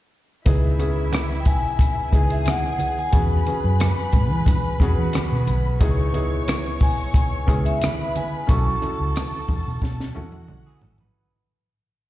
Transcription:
0.45 fingered electric bass C#2, grand piano B3 D#4 E4 G#4, string section E4 E5, kick, closed hi-hat, muted conga
0.79 grand piano B3 C#4 E4 G#4, closed hi-hat, muted conga
1.13 cross-stick, closed hi-hat, high conga
1.40 vibraphone G5
1.45 fingered electric bass B1, vibraphone G#5, kick, closed hi-hat
1.79 kick, closed hi-hat
2.12 fingered electric bass C#2, grand piano B3 D#4 E4 G#4, string section G#4 G#5, kick, cross-stick, closed hi-hat, muted conga
2.30 vibraphone E5, closed hi-hat
2.46 vibraphone F#5, cross-stick, closed hi-hat, high conga
2.79 closed hi-hat, high conga
2.99 vibraphone G#5
3.12 fingered electric bass E2, grand piano B3 C#4 F#4 G#4, string section B4 B5, kick, closed hi-hat, muted conga
3.46 grand piano B3 C#4 F#4 G#4, closed hi-hat, muted conga
3.64 fingered electric bass F#2
3.80 cross-stick, closed hi-hat, high conga
4.12 fingered electric bass G#2, kick, closed hi-hat, low conga
4.31 fingered electric bass E3
4.46 kick, closed hi-hat, low conga
4.80 fingered electric bass E2, grand piano B3 C#4 F#4 G#4, kick, cross-stick, closed hi-hat, muted conga, low conga
4.98 fingered electric bass E3
5.13 cross-stick, closed hi-hat, high conga
5.32 fingered electric bass B2
5.47 fingered electric bass B1, closed hi-hat, high conga
5.80 fingered electric bass C#2, grand piano B3 D#4 E4 G#4, string section C#5 C#6, kick, closed hi-hat, muted conga
6.13 grand piano B3 D#4 E4 G#4, closed hi-hat, muted conga
6.48 cross-stick, closed hi-hat, high conga
6.80 fingered electric bass B1, vibraphone G#5, kick, open hi-hat
7.14 kick, closed hi-hat
7.46 fingered electric bass C#2, grand piano B3 C#4 E4 G#4, kick, closed hi-hat
7.65 vibraphone E5, closed hi-hat
7.82 string section B4 B5, cross-stick, closed hi-hat, high conga
8.15 vibraphone G#5, closed hi-hat, high conga
8.47 fingered electric bass B1, grand piano C#4 E4 F#4 A4, string section A5, vibraphone C#6, kick, closed hi-hat
8.51 string section A4, muted conga
8.81 grand piano C#4 E4 F#4 A4, closed hi-hat, muted conga
9.00 fingered electric bass C#2
9.16 cross-stick, closed hi-hat, high conga
9.48 fingered electric bass E2, kick, open hi-hat, low conga
9.67 fingered electric bass B2
9.82 fingered electric bass B2, kick, snare, low conga
10.00 snare
10.14 fingered electric bass E2, grand piano C#4 E4 F#4 A4, string section F#4 F#5, low conga
10.32 high tom
10.48 fingered electric bass B1, mid tom, high conga
10.66 clean electric guitar B3 G#4
10.81 fingered electric bass A1, clean electric guitar C#4 A4, floor tom, high conga
10.98 clean electric guitar D#4 B4, floor tom

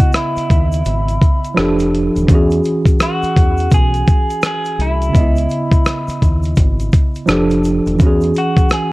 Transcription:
Already playing: tine electric piano C#3 B3 E4 D#5, clean electric guitar F#4
0.00 closed hi-hat, shaker
0.13 clean electric guitar E4, cross-stick, closed hi-hat, shaker
0.37 muted fingered electric bass stroke, closed hi-hat, shaker
0.50 fingered electric bass D#2, kick, closed hi-hat, shaker
0.72 closed hi-hat, shaker
0.85 fingered electric bass G#1, closed hi-hat, shaker
1.08 closed hi-hat, shaker
1.22 kick, closed hi-hat, shaker
1.44 closed hi-hat, shaker
1.54 fingered electric bass F1, tine electric piano F3 D4 G4, cross-stick, closed hi-hat, shaker
1.61 tine electric piano A4
1.79 closed hi-hat, shaker
1.95 closed hi-hat
2.16 fingered electric bass D#1, closed hi-hat, shaker
2.23 tine electric piano E3
2.27 fingered electric bass E2, tine electric piano C#4 F#4, kick, closed hi-hat, shaker
2.35 tine electric piano G#4
2.51 closed hi-hat, shaker
2.64 closed hi-hat, shaker
2.85 kick, closed hi-hat, shaker
3.00 clean electric guitar F#4, cross-stick, closed hi-hat, shaker
3.22 muted fingered electric bass stroke, closed hi-hat, shaker
3.36 fingered electric bass E2, kick, closed hi-hat, shaker
3.57 closed hi-hat, shaker
3.71 fingered electric bass B1, clean electric guitar G#4, kick, closed hi-hat, shaker
3.94 closed hi-hat, shaker
4.07 kick, closed hi-hat, shaker
4.30 closed hi-hat, shaker
4.42 cross-stick, closed hi-hat, shaker
4.46 clean electric guitar G#4
4.65 closed hi-hat, shaker
4.79 fingered electric bass C2, clean electric guitar E4, closed hi-hat
5.02 closed hi-hat, shaker
5.09 tine electric piano C#3
5.13 fingered electric bass C#2, tine electric piano B3 D#5, kick, closed hi-hat, shaker
5.21 tine electric piano E4
5.36 closed hi-hat, shaker
5.49 closed hi-hat, shaker
5.72 kick, closed hi-hat, shaker
5.85 cross-stick, closed hi-hat, shaker
6.08 muted fingered electric bass stroke, closed hi-hat, shaker
6.22 fingered electric bass D#2, kick, closed hi-hat, shaker
6.43 closed hi-hat, shaker
6.56 fingered electric bass G#1, kick, closed hi-hat, shaker
6.80 closed hi-hat, shaker
6.93 kick, closed hi-hat, shaker
7.15 closed hi-hat, shaker
7.26 fingered electric bass F1, tine electric piano F3 D4, cross-stick, closed hi-hat, shaker
7.30 tine electric piano G4 A4
7.50 closed hi-hat, shaker
7.64 closed hi-hat, shaker
7.86 fingered electric bass D#1, closed hi-hat, shaker
7.95 tine electric piano E3 C#4
7.99 fingered electric bass E2, tine electric piano F#4, kick, closed hi-hat, shaker
8.06 tine electric piano G#4
8.21 closed hi-hat, shaker
8.34 clean electric guitar F#4, closed hi-hat, shaker
8.57 kick, closed hi-hat, shaker
8.69 clean electric guitar G#4, cross-stick, closed hi-hat, shaker

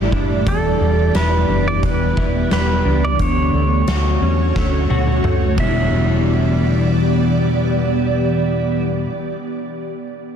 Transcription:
Already playing: clean electric guitar A2 E3 G3 D4 E4, ambient pad A3 E4 G4 D5
0.12 fingered electric bass F#1, clean electric guitar D4, kick
0.47 fingered electric bass E1, clean electric guitar E2, ambient pad E3 B3, pedal steel guitar A4, kick, closed hi-hat
0.81 fingered electric bass E1, clean electric guitar G3
1.15 fingered electric bass E1, clean electric guitar E4, pedal steel guitar B4, snare, closed hi-hat
1.49 fingered electric bass F#1, clean electric guitar D4
1.68 pedal steel guitar D5
1.83 fingered electric bass E1, clean electric guitar E3, pedal steel guitar B4, kick, closed hi-hat
2.17 fingered electric bass E1, clean electric guitar E4, kick
2.51 fingered electric bass E1, clean electric guitar G3, pedal steel guitar B4, snare, closed hi-hat
2.85 fingered electric bass C#2, clean electric guitar D4
3.04 pedal steel guitar D5
3.19 fingered electric bass D2, ambient pad D3 A3 F#4 C#5, clean electric guitar D3, pedal steel guitar C#5, kick, closed hi-hat
3.54 fingered electric bass D2, clean electric guitar A3
3.87 fingered electric bass D2, clean electric guitar F#4, snare, closed hi-hat
4.21 fingered electric bass E2, clean electric guitar C#4
4.56 clean electric guitar A3, kick, snare
4.90 fingered electric bass D2, clean electric guitar F#4, high tom
5.07 high tom
5.24 fingered electric bass D2, clean electric guitar A3, mid tom
5.55 clean electric guitar E2 B2, ambient pad E3 B3 G4 D5, kick, ride
5.60 clean electric guitar E3 G3, pedal steel guitar E5
5.64 clean electric guitar D4 E4

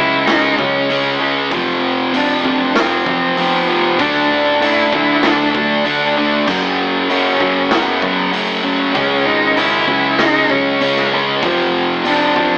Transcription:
Already playing: fingered electric bass C#2, distorted electric guitar C#3 G#3 C#4, cello E4
0.26 distorted electric guitar C#3 G#3 C#4, cello D#4, snare, open hi-hat
0.59 fingered electric bass C#2, cello C#4, kick
0.90 distorted electric guitar C#3 G#3 C#4, open hi-hat
1.20 distorted electric guitar C#3 G#3 C#4
1.51 fingered electric bass F2, distorted electric guitar F2 C3 F3, kick, open hi-hat
2.13 distorted electric guitar F2 C3 F3, cello D4, open hi-hat
2.44 distorted electric guitar F2 C3 F3, fingered electric bass F2, cello D4, kick
2.75 distorted electric guitar F2 C3 F3, cello C4, snare, open hi-hat
3.06 fingered electric bass F3, kick
3.37 distorted electric guitar F2 C3 F3, cello B3, open hi-hat
3.68 distorted electric guitar F2 C3 F3
3.99 fingered electric bass D2, distorted electric guitar D3 A3 D4, cello D4, kick, open hi-hat
4.31 fingered electric bass A1
4.61 distorted electric guitar D3 A3 D4, cello E4, open hi-hat
4.93 fingered electric bass D2, distorted electric guitar D3 A3 D4, cello E4, kick
5.23 distorted electric guitar D3 A3 D4, cello D4, snare, open hi-hat
5.55 fingered electric bass D2, cello D4, kick
5.85 distorted electric guitar D3 A3 D4, open hi-hat
6.17 distorted electric guitar D3 A3 D4
6.47 distorted electric guitar F#2 C#3 F#3, fingered electric bass F#2, kick, crash
7.10 distorted electric guitar F#2 C#3 F#3, cello C#4, open hi-hat
7.40 fingered electric bass F#2, distorted electric guitar F#2 C#3 F#3, kick
7.71 distorted electric guitar F#2 C#3 F#3, cello B3, snare, open hi-hat
8.02 fingered electric bass F#3, kick
8.33 distorted electric guitar F#2 C#3 F#3, cello A3, open hi-hat
8.64 distorted electric guitar F#2 C#3 F#3
8.94 fingered electric bass C#2, distorted electric guitar C#3 G#3 C#4, cello C#4, kick, open hi-hat
9.26 fingered electric bass G#1, cello D#4
9.57 distorted electric guitar C#3 G#3 C#4, cello E4, open hi-hat
9.87 fingered electric bass C#2, distorted electric guitar C#3 G#3 C#4, kick
10.19 distorted electric guitar C#3 G#3 C#4, cello D#4, snare, open hi-hat
10.50 fingered electric bass C#2, cello C#4, kick
10.81 distorted electric guitar C#3 G#3 C#4, open hi-hat
10.97 snare
11.13 distorted electric guitar C#3 G#3 C#4
11.43 fingered electric bass F2, distorted electric guitar F2 C3 F3, kick, open hi-hat
12.05 distorted electric guitar F2 C3 F3, cello D4, open hi-hat
12.36 fingered electric bass F2, distorted electric guitar F2 C3 F3, kick

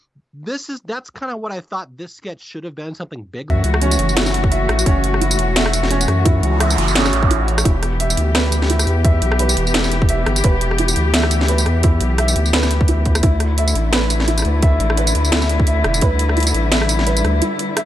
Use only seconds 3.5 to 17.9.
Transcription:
Already playing: sub bass F#2, cello section E3 A3 F#4, felt piano C#4 E4 E5
3.64 sub bass C#2, closed hi-hat
3.74 cross-stick
3.82 felt piano C#4, closed hi-hat
3.91 tambourine
3.99 sub bass F#1, closed hi-hat
4.09 tambourine
4.17 felt piano E4, cross-stick, snare, closed hi-hat
4.26 snare, tambourine
4.34 closed hi-hat
4.44 kick
4.51 felt piano E5, closed hi-hat
4.69 sub bass A1, cross-stick, closed hi-hat
4.79 tambourine
4.86 sub bass F#1, felt piano C#4, kick, closed hi-hat
5.04 closed hi-hat
5.14 cross-stick
5.21 felt piano E4, closed hi-hat
5.31 tambourine
5.38 sub bass E1, closed hi-hat
5.56 felt piano E5, snare, closed hi-hat
5.66 cross-stick
5.73 closed hi-hat, tambourine
5.83 snare
5.91 felt piano C#4, closed hi-hat
6.01 tambourine
6.08 sub bass F#2, cross-stick, closed hi-hat
6.25 felt piano E4, kick, closed hi-hat, noise sweep
6.43 sub bass C#2, closed hi-hat
6.60 felt piano E5, cross-stick, closed hi-hat
6.70 tambourine
6.78 sub bass F#1, closed hi-hat
6.88 tambourine
6.95 felt piano C#4, snare, closed hi-hat
7.05 cross-stick, snare, tambourine
7.13 sub bass A1, closed hi-hat
7.23 kick
7.31 felt piano E4, closed hi-hat
7.48 closed hi-hat
7.58 cross-stick, tambourine
7.65 sub bass E1, cello section E3 B3 G4, felt piano E4, kick, closed hi-hat
7.83 cross-stick, closed hi-hat
8.00 felt piano E5, closed hi-hat
8.10 tambourine
8.17 sub bass D2, closed hi-hat
8.35 felt piano B4, cross-stick, snare, closed hi-hat
8.52 closed hi-hat, tambourine
8.62 snare
8.70 felt piano E4, closed hi-hat
8.79 cross-stick, tambourine
8.87 sub bass E2, closed hi-hat
9.05 felt piano E5, kick, closed hi-hat
9.22 sub bass B1, closed hi-hat
9.32 cross-stick
9.39 felt piano B4, closed hi-hat
9.49 tambourine
9.57 sub bass E1, closed hi-hat
9.67 tambourine
9.74 felt piano E4, cross-stick, snare, closed hi-hat
9.84 snare, tambourine
9.92 closed hi-hat
10.02 kick
10.09 felt piano E5, closed hi-hat
10.26 sub bass G1, cross-stick, closed hi-hat
10.36 tambourine
10.44 sub bass E1, felt piano B4, kick, closed hi-hat
10.61 closed hi-hat
10.71 cross-stick
10.78 felt piano E4, closed hi-hat
10.88 tambourine
10.96 sub bass D2, closed hi-hat
11.14 felt piano E5, snare, closed hi-hat
11.23 cross-stick
11.31 closed hi-hat, tambourine
11.41 snare
11.48 felt piano B4, closed hi-hat
11.58 tambourine
11.66 sub bass E2, cross-stick, closed hi-hat
11.83 felt piano E4, kick, closed hi-hat
12.01 sub bass B1, closed hi-hat
12.18 felt piano E5, cross-stick, closed hi-hat
12.28 tambourine
12.36 sub bass D2, closed hi-hat
12.46 tambourine
12.53 felt piano B4, snare, closed hi-hat
12.63 cross-stick, snare, tambourine
12.71 closed hi-hat
12.81 kick
12.88 felt piano E4, closed hi-hat
13.05 kick, closed hi-hat
13.15 cross-stick, tambourine
13.23 sub bass D2, cello section D3 A3 E4, felt piano E4, kick, closed hi-hat
13.40 cross-stick, closed hi-hat
13.58 felt piano E5, closed hi-hat
13.68 tambourine
13.75 sub bass A1, closed hi-hat
13.93 felt piano B4, cross-stick, snare, closed hi-hat
14.10 closed hi-hat, tambourine
14.20 snare
14.28 felt piano E4, closed hi-hat
14.38 cross-stick, tambourine
14.39 cross-stick
14.42 sub bass D2, cross-stick, closed hi-hat
14.62 felt piano E5, kick, closed hi-hat
14.80 sub bass A1, closed hi-hat
14.90 cross-stick
14.97 felt piano B4, closed hi-hat
15.07 tambourine
15.15 sub bass D2, closed hi-hat
15.25 tambourine
15.32 felt piano E4, cross-stick, snare, closed hi-hat
15.42 snare, tambourine
15.49 closed hi-hat
15.60 kick
15.67 felt piano E5, closed hi-hat
15.84 sub bass E1, cross-stick, closed hi-hat
15.94 tambourine
16.01 sub bass D2, cello section G3, felt piano B4, kick, closed hi-hat
16.19 closed hi-hat
16.29 cross-stick
16.37 felt piano E4, closed hi-hat
16.40 closed hi-hat
16.43 closed hi-hat
16.47 tambourine
16.54 sub bass A1, closed hi-hat
16.72 felt piano E5, snare, closed hi-hat
16.82 cross-stick
16.89 closed hi-hat, tambourine
16.99 snare
17.07 felt piano B4, closed hi-hat
17.17 tambourine
17.24 sub bass D2, cross-stick, closed hi-hat
17.42 felt piano E4, closed hi-hat
17.59 closed hi-hat
17.77 felt piano E5, cross-stick, closed hi-hat

